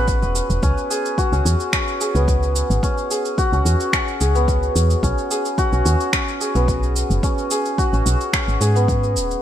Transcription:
Already playing: A1 B3 C#4 F#4 G#4 B4
0.08 kick, cabasa
0.22 E1 B4, cabasa
0.35 B4, cabasa
0.50 E1, cabasa
0.63 C#2 C#4, kick, cabasa
0.78 cabasa
0.90 G#4, cabasa
1.06 cabasa
1.18 F#4, kick, cabasa
1.32 C#2 C#4, cabasa
1.45 E2, cabasa
1.60 cabasa
1.73 C#4, finger snap, kick, cabasa
1.88 cabasa
2.01 G#4, cabasa
2.15 C#2 B3, cabasa
2.28 kick, cabasa
2.43 cabasa
2.56 cabasa
2.70 G#1, cabasa
2.83 C#4, kick, cabasa
2.98 cabasa
3.11 G#4, cabasa
3.25 cabasa
3.38 F#4, kick, cabasa
3.52 C#2 C#4, cabasa
3.65 E2, cabasa
3.80 cabasa
3.93 C#4, finger snap, kick, cabasa
4.08 cabasa
4.21 C#2 G#4, cabasa
4.35 B3, cabasa
4.48 kick, cabasa
4.63 cabasa
4.76 E2, cabasa
4.90 cabasa
5.03 B1 C#4, kick, cabasa
5.18 cabasa
5.31 G#4, cabasa
5.45 cabasa
5.58 F#4, kick, cabasa
5.72 B1 C#4, cabasa
5.86 D#2, cabasa
6.00 cabasa
6.13 C#4, finger snap, kick, cabasa
6.28 cabasa
6.41 G#4, cabasa
6.55 B1 B3, cabasa
6.68 kick, cabasa
6.83 cabasa
6.96 cabasa
7.10 F#1, cabasa
7.23 C#4, kick, cabasa
7.38 cabasa
7.51 G#4, cabasa
7.65 cabasa
7.78 F#4, kick, cabasa
7.93 A1 C#4, cabasa
8.06 B1, cabasa
8.21 cabasa
8.33 C#4, finger snap, kick, cabasa
8.48 G#1, cabasa
8.61 G#2 G#4, cabasa
8.75 B3, cabasa
8.88 kick, cabasa
9.04 cabasa
9.16 D#1, cabasa
9.31 cabasa

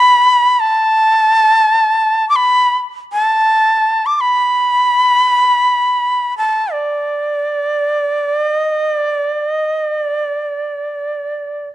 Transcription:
Already playing: B5
0.60 A5
2.29 D6
2.36 B5
3.13 A5
4.06 D6
4.16 D6
4.21 B5
6.38 A5
6.73 D5
8.48 D#5
8.95 D5
9.46 D#5
9.94 D5

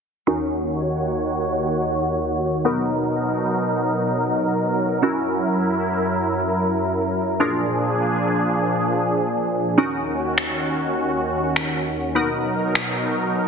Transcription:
0.27 D#2 D#3 C#4 D#4 F#4 A#4 C#5
2.65 B2 F#3 B3 D#4 F#4 A#4
5.02 F#2 C#4 E4 F#4 A#4
7.40 A#2 F3 D4 F4 G#4 A#4
9.78 D#2 D#3 C#4 D#4 F#4 A#4
10.38 finger snap
11.56 finger snap
12.15 B2 F#3 B3 D#4 F#4 A#4
12.75 finger snap

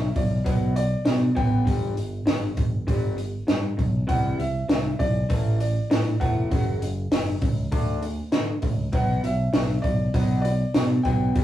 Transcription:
Already playing: B2 F#3 E5
0.15 B1 B2 F#3 D5, kick, open hi-hat
0.44 B1 B2 F#3 B3, kick, open hi-hat
0.76 B2 F#3 D5, open hi-hat
1.05 B2 F#3, snare, open hi-hat
1.35 A1 B2 F#3 B3 G5, kick, open hi-hat
1.65 G1 G2 D3 G3, kick, open hi-hat
1.95 G1 G2 D3, open hi-hat
2.26 G1 G2 D3, snare, open hi-hat
2.57 G1 G2 D3, kick, open hi-hat
2.87 G1 G2 D3 G3, kick, open hi-hat
3.16 G2 D3, open hi-hat
3.47 G2 D3, snare, open hi-hat
3.77 B1 G2 D3, kick, open hi-hat
4.07 C2 C3 E3 G3 F#5, kick, open hi-hat
4.38 C2 C3 E3 E5, open hi-hat
4.68 C2 C3 E3, snare, open hi-hat
4.99 B1 C3 E3 D5, kick, open hi-hat
5.29 A1 A2 E3 A3, kick, open hi-hat
5.60 A2 E3 D5, open hi-hat
5.90 A2 E3, snare, open hi-hat
6.20 E1 A2 E3 A3 F#5, kick, open hi-hat
6.51 F#1 F#2 C#3 F#3, kick, open hi-hat
6.81 F#1 F#2 C#3, open hi-hat
7.12 F#1 F#2 C#3, snare, open hi-hat
7.41 C#2 F#2 C#3, kick, open hi-hat
7.72 D2 D3 A3 D4, kick, open hi-hat
8.02 D3 A3, open hi-hat
8.32 D3 A3, snare, open hi-hat
8.62 C#2 D3 A3, kick, open hi-hat
8.92 B1 B2 F#3 B3 F#5, kick, open hi-hat
9.23 B1 B2 F#3 E5, open hi-hat
9.53 B1 B2 F#3, snare, open hi-hat
9.82 B1 B2 F#3 D5, kick, open hi-hat
10.14 B1 B2 F#3 B3, kick, open hi-hat
10.42 B2 F#3 D5, open hi-hat
10.74 B2 F#3, snare, open hi-hat
11.03 B1 B2 F#3 B3 G5, kick, open hi-hat
11.35 G1 G2 D3 G3, kick, open hi-hat

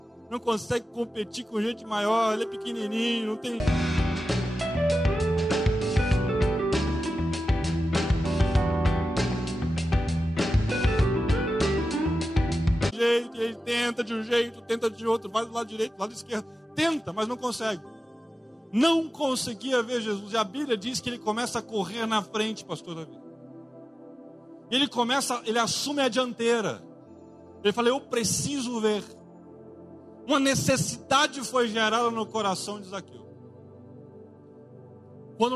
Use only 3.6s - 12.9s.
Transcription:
3.66 E2 E3 G3 B3 D4 F#4 G4, kick, crash
3.83 muted clean electric guitar stroke
3.97 E3 B3 D4 G4, kick, closed hi-hat
4.13 muted clean electric guitar stroke, snare
4.29 B1, snare, closed hi-hat
4.44 muted clean electric guitar stroke
4.59 E5, closed hi-hat
4.74 E2 D5, muted clean electric guitar stroke
4.89 B4, muted clean electric guitar stroke, closed hi-hat
5.05 E3 B3 D4 G4 A4, kick
5.19 E2, muted clean electric guitar stroke, closed hi-hat
5.37 snare
5.50 E3 B3 D4 G4, snare, closed hi-hat
5.66 A2, muted clean electric guitar stroke, kick
5.80 G3 B3 D4 G4, muted clean electric guitar stroke, open hi-hat
5.96 B3 D4 G4 B4, kick
6.11 B1 G3 B3 D4 F#4, kick, closed hi-hat
6.27 A4, muted clean electric guitar stroke
6.41 E3 B3 D4 G4, kick, closed hi-hat
6.57 G4, muted clean electric guitar stroke
6.72 D2 E4, snare, closed hi-hat
6.88 muted clean electric guitar stroke
7.03 E4, closed hi-hat
7.18 E2, muted clean electric guitar stroke
7.33 muted clean electric guitar stroke, closed hi-hat
7.48 E3 B3 D4 G4, muted fingered electric bass stroke, kick
7.63 E2, muted clean electric guitar stroke, snare, closed hi-hat
7.93 E3 B3 D4 G4, snare, closed hi-hat
8.10 E2, muted clean electric guitar stroke, kick
8.24 G3 B3 D4 F#4, muted clean electric guitar stroke, open hi-hat
8.40 B3 D4 G4, kick
8.55 E2 G3 B3 D4 F#4, kick, closed hi-hat
8.70 muted clean electric guitar stroke
8.85 E3 B3 D4 G4, kick, closed hi-hat
9.01 muted clean electric guitar stroke
9.16 B1, snare, closed hi-hat
9.32 muted clean electric guitar stroke
9.47 closed hi-hat
9.62 E2, muted clean electric guitar stroke
9.77 muted clean electric guitar stroke, closed hi-hat
9.92 E3 B3 D4 G4, kick
10.07 E2, muted clean electric guitar stroke, closed hi-hat
10.37 E3 B3 D4 G4, snare, closed hi-hat
10.53 A2, muted clean electric guitar stroke, kick
10.68 G3 B3 D4 F#4 B4, muted clean electric guitar stroke, open hi-hat
10.84 B3 D4 G4 A4, kick
10.99 B1 G3 B3 D4 F#4 G4, kick, closed hi-hat
11.14 E4, muted clean electric guitar stroke
11.29 E3 B3 D4 G4 B4, kick, closed hi-hat
11.45 A4, muted clean electric guitar stroke
11.60 D2 G4, snare, closed hi-hat
11.75 E4, muted clean electric guitar stroke
11.90 E4, closed hi-hat
12.06 E2, muted clean electric guitar stroke
12.21 muted clean electric guitar stroke, closed hi-hat
12.36 E3 B3 D4 G4, kick
12.51 E2, muted clean electric guitar stroke, closed hi-hat
12.67 kick
12.81 G1 E3 B3 D4 G4, snare, closed hi-hat

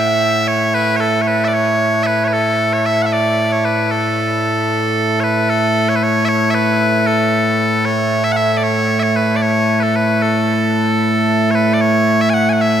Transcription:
Already playing: A2 A3 E5
0.47 C#5
0.74 B4
0.96 C#5
1.00 A4
1.22 C#5
1.27 B4
1.44 D5 E5
1.53 C#5
2.03 B4 E5
2.24 B4 C#5
2.33 A4
2.73 C#5
2.86 E5
3.02 E5 F#5
3.13 D5
3.52 C#5
3.65 B4
3.91 A4
5.20 B4 C#5
5.50 A4
5.89 C#5
5.96 B4
6.03 C#5
6.25 C#5 E5
6.50 E5
6.54 B4
7.07 A4
7.85 C#5
8.24 E5
8.32 F#5
8.37 E5
8.57 D5
8.63 C#5
8.99 C#5 E5
9.16 B4
9.36 D5
9.42 C#5
9.80 A4 B4
9.96 B4
10.22 A4
11.51 C#5
11.55 B4
11.73 D5
11.81 C#5
12.21 E5
12.30 F#5 G#5
12.49 F#5 G#5
12.61 E5

